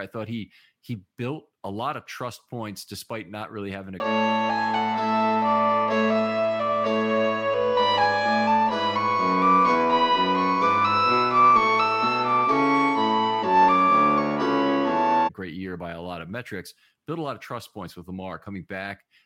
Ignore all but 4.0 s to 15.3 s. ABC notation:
X:1
M:4/4
L:1/16
Q:1/4=64
K:A
V:1 name="Violin"
c2 g f e2 d2 c e2 d c3 B | b g2 a b c'2 d' c' b2 c' d' e'2 d' | c' e'2 d' c'2 b2 a d'2 c' b2 a2 |]
V:2 name="Violin"
A8 e4 c4 | d4 B12 | A4 A4 c4 c4 |]
V:3 name="Harpsichord"
z4 [A,EA]4 [A,EA]4 [A,EA]4 | z4 [DEB]4 [DEB]4 [DEB]4 | z4 [CEA]4 z4 [CFA]4 |]
V:4 name="Harpsichord" clef=bass
A,,16 | G,,2 A,,2 G,,2 F,,2 E,,2 F,,2 G,,2 B,,2 | A,,2 B,,2 C,2 A,,2 F,,2 D,,2 C,,2 E,,2 |]
V:5 name="Cello" clef=bass
A,,16 | G,,2 A,,2 G,,2 F,,2 E,,2 F,,2 G,,2 B,,2 | A,,2 B,,2 C,2 A,,2 F,,2 D,,2 C,,2 E,,2 |]